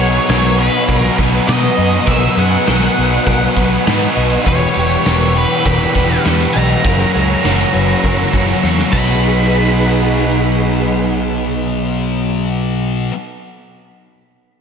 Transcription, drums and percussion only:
0.00 open hi-hat soft
0.29 snare loud
0.29 open hi-hat medium
0.59 open hi-hat soft
0.88 kick medium
0.88 open hi-hat medium
1.18 kick medium
1.18 open hi-hat medium
1.48 snare loud
1.48 open hi-hat medium
1.78 open hi-hat medium
2.07 kick loud
2.07 open hi-hat medium
2.37 open hi-hat medium
2.67 snare loud
2.67 open hi-hat medium
2.97 open hi-hat medium
3.27 kick medium
3.27 open hi-hat medium
3.57 kick medium
3.57 open hi-hat soft
3.87 snare loud
3.87 open hi-hat medium
4.17 open hi-hat soft
4.46 kick loud
4.46 open hi-hat medium
4.76 open hi-hat soft
5.06 snare loud
5.06 open hi-hat medium
5.36 open hi-hat soft
5.65 kick medium
5.65 open hi-hat medium
5.95 kick medium
5.95 open hi-hat soft
6.25 snare loud
6.25 open hi-hat medium
6.55 open hi-hat medium
6.84 kick loud
6.84 open hi-hat medium
7.14 open hi-hat soft
7.45 snare medium
7.45 open hi-hat medium
7.74 open hi-hat soft
8.04 kick medium
8.04 open hi-hat medium
8.33 kick medium
8.33 open hi-hat soft
8.64 snare medium
8.78 snare medium
8.93 kick medium
8.93 crash medium

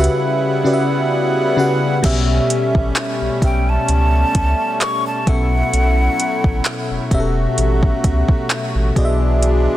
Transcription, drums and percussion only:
0.04 closed hi-hat soft
2.04 kick loud
2.04 closed hi-hat medium
2.04 crash medium
2.50 closed hi-hat medium
2.75 kick medium
2.96 clap loud
2.96 closed hi-hat medium
3.42 kick medium
3.42 closed hi-hat medium
3.88 closed hi-hat medium
4.35 kick medium
4.35 closed hi-hat medium
4.81 clap loud
4.81 closed hi-hat medium
5.27 kick loud
5.27 closed hi-hat medium
5.73 closed hi-hat medium
6.20 closed hi-hat medium
6.44 kick medium
6.65 clap loud
6.65 closed hi-hat medium
7.11 kick medium
7.11 closed hi-hat medium
7.58 closed hi-hat medium
7.83 kick medium
8.04 kick medium
8.04 closed hi-hat medium
8.28 kick medium
8.50 clap loud
8.50 closed hi-hat medium
8.96 kick medium
8.96 closed hi-hat medium
9.43 closed hi-hat medium

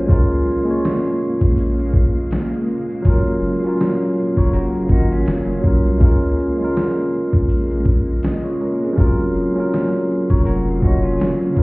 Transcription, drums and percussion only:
0.09 kick loud
0.09 closed hi-hat medium
0.09 shaker medium
0.30 shaker medium
0.46 shaker medium
0.85 snare loud
0.85 closed hi-hat medium
0.85 shaker medium
1.06 shaker soft
1.22 shaker soft
1.41 kick loud
1.57 closed hi-hat medium
1.57 shaker medium
1.79 shaker soft
1.94 kick medium
1.94 shaker soft
2.31 snare loud
2.31 closed hi-hat medium
2.31 shaker medium
2.54 shaker soft
2.68 shaker soft
2.90 shaker soft
3.05 kick loud
3.05 closed hi-hat medium
3.05 shaker medium
3.26 shaker medium
3.42 shaker medium
3.63 shaker soft
3.80 snare loud
3.80 closed hi-hat medium
3.80 shaker medium
4.02 shaker soft
4.17 shaker soft
4.37 kick loud
4.37 shaker soft
4.53 closed hi-hat medium
4.53 shaker medium
4.74 shaker soft
4.89 kick medium
4.89 shaker soft
5.11 shaker medium
5.26 snare loud
5.26 closed hi-hat medium
5.26 shaker medium
5.49 shaker soft
5.64 kick medium
5.64 shaker soft
5.86 shaker soft
6.01 kick loud
6.01 closed hi-hat medium
6.01 shaker medium
6.22 shaker medium
6.38 shaker medium
6.77 snare loud
6.77 closed hi-hat medium
6.77 shaker medium
6.98 shaker medium
7.13 shaker soft
7.33 kick loud
7.49 closed hi-hat medium
7.49 shaker medium
7.70 shaker soft
7.86 kick medium
7.86 shaker soft
8.23 snare loud
8.23 closed hi-hat medium
8.23 shaker medium
8.45 shaker soft
8.60 shaker soft
8.82 shaker soft
8.98 kick loud
8.98 closed hi-hat medium
8.98 shaker medium
9.19 shaker medium
9.35 shaker medium
9.73 snare loud
9.73 closed hi-hat medium
9.73 shaker medium
9.95 shaker medium
10.10 shaker soft
10.30 kick loud
10.47 closed hi-hat medium
10.47 shaker medium
10.68 shaker soft
10.82 kick medium
10.82 shaker soft
11.20 snare loud
11.20 closed hi-hat medium
11.20 shaker medium
11.42 shaker soft
11.56 kick medium
11.56 shaker soft

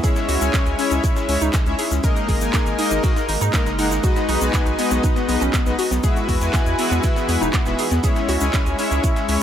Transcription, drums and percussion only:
0.04 kick loud
0.04 closed hi-hat medium
0.04 shaker medium
0.16 snare medium
0.16 closed hi-hat soft
0.16 shaker soft
0.29 open hi-hat loud
0.29 shaker medium
0.41 closed hi-hat soft
0.41 shaker medium
0.53 kick loud
0.53 snare loud
0.53 clap loud
0.53 closed hi-hat medium
0.53 shaker medium
0.66 closed hi-hat soft
0.66 shaker soft
0.79 open hi-hat loud
0.79 shaker medium
0.91 closed hi-hat soft
0.91 shaker medium
1.04 kick loud
1.04 closed hi-hat medium
1.04 shaker medium
1.16 snare medium
1.16 closed hi-hat soft
1.16 shaker soft
1.29 open hi-hat loud
1.29 shaker medium
1.41 closed hi-hat soft
1.41 shaker medium
1.53 kick loud
1.53 snare loud
1.53 clap loud
1.53 closed hi-hat medium
1.53 shaker medium
1.66 closed hi-hat soft
1.66 shaker soft
1.79 open hi-hat loud
1.79 shaker medium
1.91 snare soft
1.91 shaker medium
2.04 kick loud
2.04 closed hi-hat medium
2.04 shaker medium
2.16 closed hi-hat soft
2.16 shaker soft
2.29 kick medium
2.29 open hi-hat loud
2.29 shaker medium
2.41 closed hi-hat soft
2.41 shaker medium
2.53 kick loud
2.53 snare loud
2.53 clap loud
2.53 closed hi-hat medium
2.53 shaker medium
2.66 closed hi-hat soft
2.66 shaker soft
2.79 open hi-hat loud
2.79 shaker medium
2.91 shaker medium
3.03 kick loud
3.03 closed hi-hat medium
3.03 open hi-hat medium
3.03 shaker medium
3.16 snare medium
3.16 closed hi-hat soft
3.16 shaker soft
3.29 open hi-hat loud
3.29 shaker medium
3.41 closed hi-hat soft
3.41 shaker medium
3.53 kick loud
3.53 snare loud
3.53 clap loud
3.53 closed hi-hat medium
3.53 shaker medium
3.66 snare medium
3.66 closed hi-hat soft
3.66 shaker soft
3.79 open hi-hat loud
3.79 shaker medium
3.91 snare medium
3.91 closed hi-hat soft
3.91 shaker medium
4.04 kick loud
4.04 closed hi-hat medium
4.04 shaker medium
4.16 snare medium
4.16 closed hi-hat soft
4.16 shaker soft
4.29 open hi-hat loud
4.29 shaker medium
4.41 shaker medium
4.53 kick loud
4.53 snare loud
4.53 clap loud
4.53 closed hi-hat medium
4.53 shaker medium
4.66 closed hi-hat soft
4.66 shaker soft
4.79 open hi-hat loud
4.79 shaker medium
4.91 shaker medium
5.04 kick loud
5.04 closed hi-hat medium
5.04 shaker medium
5.16 snare medium
5.16 closed hi-hat soft
5.16 shaker soft
5.29 open hi-hat loud
5.29 shaker medium
5.41 shaker medium
5.53 kick loud
5.53 snare loud
5.53 clap loud
5.53 closed hi-hat medium
5.53 shaker medium
5.66 closed hi-hat soft
5.66 shaker soft
5.79 open hi-hat loud
5.79 shaker medium
5.91 snare soft
5.91 closed hi-hat soft
5.91 shaker medium
6.03 kick loud
6.03 closed hi-hat medium
6.03 shaker medium
6.16 closed hi-hat soft
6.16 shaker soft
6.29 kick medium
6.29 open hi-hat loud
6.29 shaker medium
6.41 closed hi-hat soft
6.41 shaker medium
6.53 kick loud
6.53 snare loud
6.53 clap loud
6.53 closed hi-hat medium
6.53 shaker medium
6.66 closed hi-hat soft
6.66 shaker soft
6.79 open hi-hat loud
6.79 shaker medium
6.91 closed hi-hat soft
6.91 shaker medium
7.03 kick loud
7.03 closed hi-hat medium
7.03 open hi-hat medium
7.03 shaker medium
7.16 snare medium
7.16 closed hi-hat soft
7.16 shaker soft
7.29 open hi-hat loud
7.29 shaker medium
7.42 shaker medium
7.53 kick loud
7.53 snare loud
7.53 clap loud
7.53 closed hi-hat medium
7.53 shaker medium
7.66 snare medium
7.66 closed hi-hat soft
7.66 shaker soft
7.79 open hi-hat loud
7.79 shaker medium
7.91 snare medium
7.91 closed hi-hat soft
7.91 shaker medium
8.04 kick loud
8.04 closed hi-hat medium
8.04 shaker medium
8.16 snare medium
8.16 closed hi-hat soft
8.16 shaker soft
8.29 open hi-hat loud
8.29 shaker medium
8.41 closed hi-hat soft
8.41 shaker medium
8.53 kick loud
8.53 snare loud
8.53 clap loud
8.53 closed hi-hat medium
8.53 shaker medium
8.66 closed hi-hat soft
8.66 shaker soft
8.79 open hi-hat loud
8.79 shaker medium
8.91 closed hi-hat soft
8.91 shaker medium
9.04 kick loud
9.04 closed hi-hat loud
9.04 shaker medium
9.16 snare medium
9.16 closed hi-hat soft
9.16 shaker soft
9.29 open hi-hat loud
9.29 shaker medium

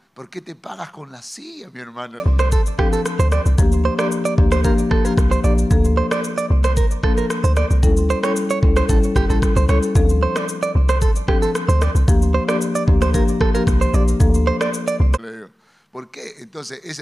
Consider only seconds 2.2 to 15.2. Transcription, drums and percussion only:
2.39 cross-stick medium
2.39 shaker soft
2.52 kick medium
2.52 shaker medium
2.66 shaker medium
2.79 kick medium
2.79 cross-stick medium
2.93 shaker soft
3.06 cross-stick medium
3.06 shaker medium
3.20 shaker medium
3.32 cross-stick medium
3.32 shaker soft
3.46 shaker soft
3.58 kick loud
3.58 shaker medium
3.72 shaker medium
3.99 cross-stick loud
3.99 shaker soft
4.12 shaker medium
4.25 shaker medium
4.38 kick medium
4.52 cross-stick medium
4.52 shaker soft
4.64 kick medium
4.64 shaker medium
4.78 shaker soft
4.91 kick medium
4.91 cross-stick medium
5.05 shaker soft
5.18 kick medium
5.18 cross-stick medium
5.18 shaker medium
5.32 shaker soft
5.44 shaker soft
5.58 shaker soft
5.71 kick loud
5.71 shaker medium
5.85 shaker medium
6.11 cross-stick loud
6.11 shaker soft
6.24 shaker medium
6.38 shaker medium
6.64 cross-stick medium
6.64 shaker soft
6.77 kick medium
6.77 shaker medium
6.91 shaker medium
7.03 kick medium
7.03 cross-stick medium
7.17 shaker soft
7.30 cross-stick medium
7.30 shaker medium
7.44 shaker medium
7.56 cross-stick medium
7.56 shaker soft
7.71 shaker soft
7.83 kick loud
7.83 shaker medium
7.97 shaker medium
8.10 shaker soft
8.23 cross-stick loud
8.23 shaker soft
8.36 shaker medium
8.50 shaker medium
8.63 kick medium
8.76 cross-stick medium
8.76 shaker soft
8.89 kick medium
8.89 shaker medium
9.03 shaker soft
9.16 kick medium
9.16 cross-stick medium
9.16 shaker soft
9.30 shaker soft
9.42 kick medium
9.42 cross-stick medium
9.42 shaker medium
9.57 shaker medium
9.69 cross-stick medium
9.69 shaker soft
9.83 shaker soft
9.96 kick loud
9.96 shaker medium
10.09 shaker medium
10.36 cross-stick loud
10.36 shaker soft
10.49 shaker medium
10.63 shaker medium
10.89 cross-stick medium
10.89 shaker medium
11.02 kick medium
11.02 shaker medium
11.16 shaker soft
11.28 kick medium
11.28 cross-stick medium
11.42 shaker soft
11.55 cross-stick medium
11.55 shaker medium
11.69 shaker medium
11.82 cross-stick medium
11.82 shaker soft
11.96 shaker soft
12.08 kick loud
12.08 shaker medium
12.22 shaker medium
12.49 cross-stick loud
12.49 shaker soft
12.61 shaker medium
12.75 shaker medium
12.88 kick medium
13.02 cross-stick medium
13.02 shaker soft
13.14 kick medium
13.14 shaker medium
13.28 shaker soft
13.41 kick medium
13.41 cross-stick medium
13.55 shaker soft
13.67 kick medium
13.67 cross-stick medium
13.67 shaker medium
13.82 shaker medium
13.94 shaker soft
14.08 shaker soft
14.20 kick loud
14.20 shaker medium
14.34 shaker medium
14.61 cross-stick loud
14.61 shaker soft
14.74 shaker medium
14.88 shaker medium
15.14 cross-stick medium
15.14 shaker soft

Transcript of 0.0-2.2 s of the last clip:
¿por qué te pagas con la silla, mi hermano?